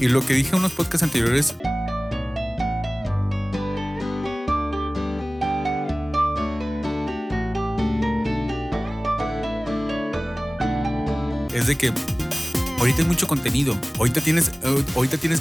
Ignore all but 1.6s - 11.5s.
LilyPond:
<<
  \new Staff \with { instrumentName = "Resonator guitar played with a steel bar" } { \time 3/4 \key d \major \tempo 4 = 127 fis''8 d''8 cis''8 e''8 fis''8 e''8 | d''8 cis''8 b'8 a'8 b'8 cis''8 | d''8 g'8 r4 g''8 fis''8 | e''8 d''8 cis''8 b'8 a'8 g'8 |
fis'8 g'8 a'8 bes'8 a'8 g'8 | \tuplet 3/2 { fis'8 a'8 d''8 } fis''8 e''8 d''8 cis''8 | b'8 d''8 fis''8 g''4 r8 | }
  \new Staff \with { instrumentName = "Honky-tonk piano" } { \time 3/4 \key d \major r2. | r2. | r2. | r2. |
r2. | <e' a' d''>8. r16 <e' a' b'>8. r16 <e' a' d''>8. r16 | <e' a' d''>8. r16 <e' a' d''>8. r16 <e' a' d''>8. r16 | }
  \new Staff \with { instrumentName = "Steel-string acoustic guitar" } { \time 3/4 \key d \major << { r2. | r4 <d g b g'>4 <d g b g'>8 <b g'>8 | r4 <d g b g'>8 <b g'>8 <d g b g'>4 | r4 <d a d' fis'>4 <d a d' fis'>8 <d' fis'>8 |
r4 <a d' fis'>4 <d a d' fis'>8 <d' fis'>8 | r4 <d a d' e'>8 <d' e'>8 <d a d' e'>4 | r4 <d a d' e'>4 <d a d' e'>8 <d' e'>8 | } \\ { a,4 b,4 a,4 | g,2 r4 | d2 r4 | d2 r4 |
a,2 r4 | a,2 r4 | r2. | } >> }
  \new Staff \with { instrumentName = "Fretless electric bass" } { \clef bass \time 3/4 \key d \major a,,4 b,,4 a,,4 | g,,2. | d,2. | d,2. |
a,,4 cis,4 b,,4 | a,,2. | e,,4 b,,4 cis,4 | }
>>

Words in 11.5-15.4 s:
es de que ahorita hay mucho contenido. Ahorita tienes, eh, ahorita tienes